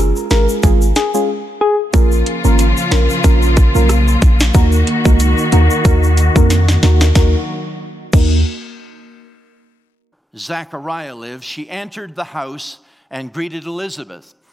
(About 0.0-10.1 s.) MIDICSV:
0, 0, Header, 1, 6, 480
1, 0, Start_track
1, 0, Key_signature, -6, "minor"
1, 0, Tempo, 652174
1, 1426, Time_signature, 4, 2, 24, 8
1, 7450, End_track
2, 0, Start_track
2, 0, Title_t, "Soft synth lead"
2, 0, Program_c, 0, 80
2, 227, Note_on_c, 0, 70, 87
2, 333, Note_off_c, 0, 70, 0
2, 708, Note_on_c, 0, 68, 74
2, 814, Note_off_c, 0, 68, 0
2, 1186, Note_on_c, 0, 68, 84
2, 1293, Note_off_c, 0, 68, 0
2, 7450, End_track
3, 0, Start_track
3, 0, Title_t, "Synth stab"
3, 0, Program_c, 1, 62
3, 0, Note_on_c, 1, 56, 83
3, 0, Note_on_c, 1, 61, 75
3, 0, Note_on_c, 1, 65, 75
3, 0, Note_on_c, 1, 68, 87
3, 199, Note_off_c, 1, 56, 0
3, 200, Note_off_c, 1, 61, 0
3, 201, Note_off_c, 1, 65, 0
3, 201, Note_off_c, 1, 68, 0
3, 222, Note_on_c, 1, 56, 80
3, 224, Note_on_c, 1, 61, 71
3, 225, Note_on_c, 1, 65, 72
3, 227, Note_on_c, 1, 68, 87
3, 447, Note_off_c, 1, 56, 0
3, 448, Note_off_c, 1, 61, 0
3, 449, Note_off_c, 1, 65, 0
3, 450, Note_off_c, 1, 68, 0
3, 464, Note_on_c, 1, 56, 96
3, 466, Note_on_c, 1, 61, 89
3, 467, Note_on_c, 1, 65, 89
3, 468, Note_on_c, 1, 68, 110
3, 634, Note_off_c, 1, 56, 0
3, 635, Note_off_c, 1, 61, 0
3, 636, Note_off_c, 1, 65, 0
3, 636, Note_off_c, 1, 68, 0
3, 839, Note_on_c, 1, 56, 83
3, 840, Note_on_c, 1, 61, 75
3, 841, Note_on_c, 1, 65, 72
3, 842, Note_on_c, 1, 68, 92
3, 945, Note_off_c, 1, 56, 0
3, 946, Note_off_c, 1, 61, 0
3, 946, Note_off_c, 1, 65, 0
3, 947, Note_off_c, 1, 68, 0
3, 1421, Note_on_c, 1, 58, 95
3, 1423, Note_on_c, 1, 61, 84
3, 1424, Note_on_c, 1, 65, 88
3, 1425, Note_on_c, 1, 70, 103
3, 1766, Note_off_c, 1, 58, 0
3, 1767, Note_off_c, 1, 61, 0
3, 1767, Note_off_c, 1, 65, 0
3, 1768, Note_off_c, 1, 70, 0
3, 1796, Note_on_c, 1, 58, 81
3, 1798, Note_on_c, 1, 61, 71
3, 1800, Note_on_c, 1, 65, 72
3, 1801, Note_on_c, 1, 70, 87
3, 1948, Note_off_c, 1, 58, 0
3, 1949, Note_off_c, 1, 61, 0
3, 1950, Note_off_c, 1, 65, 0
3, 1951, Note_off_c, 1, 70, 0
3, 2142, Note_on_c, 1, 58, 77
3, 2144, Note_on_c, 1, 61, 71
3, 2145, Note_on_c, 1, 65, 74
3, 2146, Note_on_c, 1, 70, 87
3, 2313, Note_off_c, 1, 58, 0
3, 2314, Note_off_c, 1, 61, 0
3, 2315, Note_off_c, 1, 65, 0
3, 2315, Note_off_c, 1, 70, 0
3, 2382, Note_on_c, 1, 58, 96
3, 2384, Note_on_c, 1, 61, 88
3, 2384, Note_on_c, 1, 65, 89
3, 2386, Note_on_c, 1, 70, 106
3, 2726, Note_off_c, 1, 58, 0
3, 2727, Note_off_c, 1, 61, 0
3, 2727, Note_off_c, 1, 65, 0
3, 2728, Note_off_c, 1, 70, 0
3, 2758, Note_on_c, 1, 58, 80
3, 2759, Note_on_c, 1, 61, 72
3, 2760, Note_on_c, 1, 65, 73
3, 2761, Note_on_c, 1, 70, 85
3, 2909, Note_off_c, 1, 58, 0
3, 2909, Note_off_c, 1, 61, 0
3, 2910, Note_off_c, 1, 65, 0
3, 2911, Note_off_c, 1, 70, 0
3, 3344, Note_on_c, 1, 58, 98
3, 3345, Note_on_c, 1, 63, 84
3, 3347, Note_on_c, 1, 66, 87
3, 3347, Note_on_c, 1, 70, 110
3, 3514, Note_off_c, 1, 58, 0
3, 3515, Note_off_c, 1, 63, 0
3, 3516, Note_off_c, 1, 66, 0
3, 3516, Note_off_c, 1, 70, 0
3, 3718, Note_on_c, 1, 58, 82
3, 3720, Note_on_c, 1, 63, 75
3, 3721, Note_on_c, 1, 66, 74
3, 3722, Note_on_c, 1, 70, 92
3, 4040, Note_off_c, 1, 58, 0
3, 4040, Note_off_c, 1, 63, 0
3, 4041, Note_off_c, 1, 66, 0
3, 4042, Note_off_c, 1, 70, 0
3, 4064, Note_on_c, 1, 58, 78
3, 4064, Note_on_c, 1, 63, 70
3, 4067, Note_on_c, 1, 66, 74
3, 4069, Note_on_c, 1, 70, 88
3, 4288, Note_off_c, 1, 58, 0
3, 4288, Note_off_c, 1, 63, 0
3, 4289, Note_off_c, 1, 66, 0
3, 4291, Note_off_c, 1, 70, 0
3, 4302, Note_on_c, 1, 58, 95
3, 4304, Note_on_c, 1, 63, 89
3, 4306, Note_on_c, 1, 66, 89
3, 4307, Note_on_c, 1, 70, 104
3, 4473, Note_off_c, 1, 58, 0
3, 4474, Note_off_c, 1, 63, 0
3, 4475, Note_off_c, 1, 66, 0
3, 4476, Note_off_c, 1, 70, 0
3, 4680, Note_on_c, 1, 58, 77
3, 4681, Note_on_c, 1, 63, 75
3, 4682, Note_on_c, 1, 66, 73
3, 4684, Note_on_c, 1, 70, 92
3, 4830, Note_off_c, 1, 58, 0
3, 4831, Note_off_c, 1, 63, 0
3, 4831, Note_off_c, 1, 66, 0
3, 4832, Note_off_c, 1, 70, 0
3, 5023, Note_on_c, 1, 58, 74
3, 5025, Note_on_c, 1, 63, 69
3, 5027, Note_on_c, 1, 66, 71
3, 5028, Note_on_c, 1, 70, 87
3, 5194, Note_off_c, 1, 58, 0
3, 5195, Note_off_c, 1, 63, 0
3, 5195, Note_off_c, 1, 66, 0
3, 5196, Note_off_c, 1, 70, 0
3, 5263, Note_on_c, 1, 58, 87
3, 5266, Note_on_c, 1, 63, 82
3, 5268, Note_on_c, 1, 66, 81
3, 5271, Note_on_c, 1, 70, 98
3, 5409, Note_off_c, 1, 58, 0
3, 5410, Note_off_c, 1, 63, 0
3, 5412, Note_off_c, 1, 66, 0
3, 5413, Note_off_c, 1, 70, 0
3, 5984, Note_on_c, 1, 58, 93
3, 5985, Note_on_c, 1, 63, 84
3, 5987, Note_on_c, 1, 66, 85
3, 5990, Note_on_c, 1, 70, 99
3, 6169, Note_off_c, 1, 58, 0
3, 6169, Note_off_c, 1, 63, 0
3, 6171, Note_off_c, 1, 66, 0
3, 6172, Note_off_c, 1, 70, 0
3, 7450, End_track
4, 0, Start_track
4, 0, Title_t, "String section"
4, 0, Program_c, 2, 48
4, 1427, Note_on_c, 2, 53, 71
4, 1428, Note_on_c, 2, 49, 78
4, 1428, Note_on_c, 2, 58, 72
4, 1428, Note_on_c, 2, 65, 90
4, 3327, Note_off_c, 2, 53, 0
4, 3328, Note_off_c, 2, 49, 0
4, 3328, Note_off_c, 2, 65, 0
4, 3344, Note_on_c, 2, 51, 81
4, 3345, Note_on_c, 2, 66, 90
4, 5238, Note_off_c, 2, 58, 0
4, 5246, Note_off_c, 2, 51, 0
4, 5246, Note_off_c, 2, 66, 0
4, 5263, Note_on_c, 2, 51, 72
4, 5264, Note_on_c, 2, 54, 66
4, 5264, Note_on_c, 2, 58, 64
4, 5264, Note_on_c, 2, 66, 82
4, 5488, Note_off_c, 2, 51, 0
4, 5488, Note_off_c, 2, 54, 0
4, 5488, Note_off_c, 2, 58, 0
4, 5488, Note_off_c, 2, 66, 0
4, 7450, End_track
5, 0, Start_track
5, 0, Title_t, "808-style bass"
5, 0, Program_c, 3, 38
5, 0, Note_on_c, 3, 30, 96
5, 91, Note_off_c, 3, 30, 0
5, 227, Note_on_c, 3, 32, 87
5, 345, Note_off_c, 3, 32, 0
5, 467, Note_on_c, 3, 32, 110
5, 677, Note_off_c, 3, 32, 0
5, 1426, Note_on_c, 3, 34, 108
5, 1637, Note_off_c, 3, 34, 0
5, 1800, Note_on_c, 3, 32, 84
5, 2011, Note_off_c, 3, 32, 0
5, 2145, Note_on_c, 3, 34, 88
5, 2263, Note_off_c, 3, 34, 0
5, 2386, Note_on_c, 3, 34, 110
5, 2715, Note_off_c, 3, 34, 0
5, 2761, Note_on_c, 3, 35, 90
5, 3064, Note_off_c, 3, 35, 0
5, 3106, Note_on_c, 3, 34, 102
5, 3317, Note_off_c, 3, 34, 0
5, 3345, Note_on_c, 3, 39, 112
5, 3556, Note_off_c, 3, 39, 0
5, 3720, Note_on_c, 3, 37, 88
5, 3931, Note_off_c, 3, 37, 0
5, 4066, Note_on_c, 3, 39, 85
5, 4184, Note_off_c, 3, 39, 0
5, 4305, Note_on_c, 3, 39, 100
5, 4634, Note_off_c, 3, 39, 0
5, 4679, Note_on_c, 3, 41, 97
5, 4983, Note_off_c, 3, 41, 0
5, 5026, Note_on_c, 3, 39, 96
5, 5237, Note_off_c, 3, 39, 0
5, 5266, Note_on_c, 3, 39, 103
5, 5411, Note_off_c, 3, 39, 0
5, 5986, Note_on_c, 3, 39, 97
5, 6209, Note_off_c, 3, 39, 0
5, 7450, End_track
6, 0, Start_track
6, 0, Title_t, "Drums"
6, 119, Note_on_c, 9, 82, 60
6, 192, Note_off_c, 9, 82, 0
6, 225, Note_on_c, 9, 82, 51
6, 226, Note_on_c, 9, 42, 60
6, 229, Note_on_c, 9, 38, 115
6, 299, Note_off_c, 9, 82, 0
6, 300, Note_off_c, 9, 42, 0
6, 302, Note_off_c, 9, 38, 0
6, 359, Note_on_c, 9, 82, 73
6, 432, Note_off_c, 9, 82, 0
6, 464, Note_on_c, 9, 82, 72
6, 467, Note_on_c, 9, 36, 90
6, 469, Note_on_c, 9, 42, 67
6, 537, Note_off_c, 9, 82, 0
6, 540, Note_off_c, 9, 36, 0
6, 542, Note_off_c, 9, 42, 0
6, 600, Note_on_c, 9, 82, 54
6, 674, Note_off_c, 9, 82, 0
6, 705, Note_on_c, 9, 82, 53
6, 706, Note_on_c, 9, 42, 68
6, 708, Note_on_c, 9, 38, 76
6, 779, Note_off_c, 9, 82, 0
6, 780, Note_off_c, 9, 42, 0
6, 782, Note_off_c, 9, 38, 0
6, 842, Note_on_c, 9, 82, 70
6, 915, Note_off_c, 9, 82, 0
6, 1425, Note_on_c, 9, 42, 78
6, 1425, Note_on_c, 9, 82, 63
6, 1426, Note_on_c, 9, 36, 110
6, 1498, Note_off_c, 9, 82, 0
6, 1499, Note_off_c, 9, 42, 0
6, 1500, Note_off_c, 9, 36, 0
6, 1558, Note_on_c, 9, 82, 51
6, 1632, Note_off_c, 9, 82, 0
6, 1666, Note_on_c, 9, 42, 62
6, 1740, Note_off_c, 9, 42, 0
6, 1800, Note_on_c, 9, 82, 67
6, 1873, Note_off_c, 9, 82, 0
6, 1905, Note_on_c, 9, 82, 75
6, 1906, Note_on_c, 9, 42, 79
6, 1979, Note_off_c, 9, 82, 0
6, 1980, Note_off_c, 9, 42, 0
6, 2040, Note_on_c, 9, 82, 57
6, 2114, Note_off_c, 9, 82, 0
6, 2145, Note_on_c, 9, 42, 62
6, 2146, Note_on_c, 9, 82, 50
6, 2148, Note_on_c, 9, 38, 111
6, 2219, Note_off_c, 9, 42, 0
6, 2220, Note_off_c, 9, 82, 0
6, 2222, Note_off_c, 9, 38, 0
6, 2280, Note_on_c, 9, 82, 74
6, 2354, Note_off_c, 9, 82, 0
6, 2384, Note_on_c, 9, 82, 73
6, 2386, Note_on_c, 9, 36, 91
6, 2388, Note_on_c, 9, 42, 65
6, 2457, Note_off_c, 9, 82, 0
6, 2460, Note_off_c, 9, 36, 0
6, 2462, Note_off_c, 9, 42, 0
6, 2520, Note_on_c, 9, 82, 50
6, 2593, Note_off_c, 9, 82, 0
6, 2625, Note_on_c, 9, 82, 56
6, 2626, Note_on_c, 9, 42, 66
6, 2627, Note_on_c, 9, 36, 107
6, 2699, Note_off_c, 9, 42, 0
6, 2699, Note_off_c, 9, 82, 0
6, 2701, Note_off_c, 9, 36, 0
6, 2761, Note_on_c, 9, 82, 73
6, 2835, Note_off_c, 9, 82, 0
6, 2866, Note_on_c, 9, 37, 93
6, 2866, Note_on_c, 9, 42, 79
6, 2866, Note_on_c, 9, 82, 74
6, 2939, Note_off_c, 9, 37, 0
6, 2939, Note_off_c, 9, 82, 0
6, 2940, Note_off_c, 9, 42, 0
6, 3001, Note_on_c, 9, 82, 54
6, 3075, Note_off_c, 9, 82, 0
6, 3105, Note_on_c, 9, 42, 46
6, 3105, Note_on_c, 9, 82, 49
6, 3107, Note_on_c, 9, 36, 91
6, 3179, Note_off_c, 9, 42, 0
6, 3179, Note_off_c, 9, 82, 0
6, 3180, Note_off_c, 9, 36, 0
6, 3239, Note_on_c, 9, 82, 77
6, 3242, Note_on_c, 9, 38, 125
6, 3312, Note_off_c, 9, 82, 0
6, 3316, Note_off_c, 9, 38, 0
6, 3342, Note_on_c, 9, 82, 65
6, 3346, Note_on_c, 9, 36, 111
6, 3346, Note_on_c, 9, 42, 77
6, 3415, Note_off_c, 9, 82, 0
6, 3419, Note_off_c, 9, 36, 0
6, 3419, Note_off_c, 9, 42, 0
6, 3475, Note_on_c, 9, 82, 51
6, 3549, Note_off_c, 9, 82, 0
6, 3586, Note_on_c, 9, 42, 64
6, 3659, Note_off_c, 9, 42, 0
6, 3718, Note_on_c, 9, 82, 70
6, 3720, Note_on_c, 9, 36, 100
6, 3791, Note_off_c, 9, 82, 0
6, 3793, Note_off_c, 9, 36, 0
6, 3824, Note_on_c, 9, 82, 78
6, 3826, Note_on_c, 9, 42, 78
6, 3897, Note_off_c, 9, 82, 0
6, 3900, Note_off_c, 9, 42, 0
6, 3959, Note_on_c, 9, 82, 56
6, 4032, Note_off_c, 9, 82, 0
6, 4064, Note_on_c, 9, 42, 61
6, 4064, Note_on_c, 9, 65, 70
6, 4064, Note_on_c, 9, 82, 49
6, 4138, Note_off_c, 9, 42, 0
6, 4138, Note_off_c, 9, 65, 0
6, 4138, Note_off_c, 9, 82, 0
6, 4198, Note_on_c, 9, 82, 76
6, 4272, Note_off_c, 9, 82, 0
6, 4303, Note_on_c, 9, 82, 70
6, 4305, Note_on_c, 9, 36, 87
6, 4306, Note_on_c, 9, 42, 65
6, 4377, Note_off_c, 9, 82, 0
6, 4379, Note_off_c, 9, 36, 0
6, 4380, Note_off_c, 9, 42, 0
6, 4440, Note_on_c, 9, 82, 54
6, 4514, Note_off_c, 9, 82, 0
6, 4544, Note_on_c, 9, 42, 66
6, 4545, Note_on_c, 9, 82, 57
6, 4618, Note_off_c, 9, 42, 0
6, 4619, Note_off_c, 9, 82, 0
6, 4679, Note_on_c, 9, 36, 99
6, 4681, Note_on_c, 9, 82, 71
6, 4753, Note_off_c, 9, 36, 0
6, 4755, Note_off_c, 9, 82, 0
6, 4786, Note_on_c, 9, 38, 58
6, 4787, Note_on_c, 9, 42, 80
6, 4787, Note_on_c, 9, 65, 50
6, 4787, Note_on_c, 9, 82, 72
6, 4859, Note_off_c, 9, 38, 0
6, 4860, Note_off_c, 9, 42, 0
6, 4860, Note_off_c, 9, 65, 0
6, 4860, Note_off_c, 9, 82, 0
6, 4920, Note_on_c, 9, 38, 65
6, 4923, Note_on_c, 9, 82, 55
6, 4993, Note_off_c, 9, 38, 0
6, 4996, Note_off_c, 9, 82, 0
6, 5026, Note_on_c, 9, 38, 92
6, 5026, Note_on_c, 9, 42, 47
6, 5027, Note_on_c, 9, 82, 51
6, 5100, Note_off_c, 9, 38, 0
6, 5100, Note_off_c, 9, 42, 0
6, 5100, Note_off_c, 9, 82, 0
6, 5159, Note_on_c, 9, 38, 94
6, 5159, Note_on_c, 9, 65, 80
6, 5159, Note_on_c, 9, 82, 79
6, 5233, Note_off_c, 9, 38, 0
6, 5233, Note_off_c, 9, 65, 0
6, 5233, Note_off_c, 9, 82, 0
6, 5265, Note_on_c, 9, 82, 87
6, 5266, Note_on_c, 9, 36, 107
6, 5266, Note_on_c, 9, 38, 91
6, 5339, Note_off_c, 9, 36, 0
6, 5339, Note_off_c, 9, 38, 0
6, 5339, Note_off_c, 9, 82, 0
6, 5985, Note_on_c, 9, 82, 80
6, 5986, Note_on_c, 9, 36, 112
6, 5986, Note_on_c, 9, 49, 89
6, 6058, Note_off_c, 9, 82, 0
6, 6060, Note_off_c, 9, 36, 0
6, 6060, Note_off_c, 9, 49, 0
6, 7450, End_track
0, 0, End_of_file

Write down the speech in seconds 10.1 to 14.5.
Zachariah lived. She entered the house and greeted Elizabeth.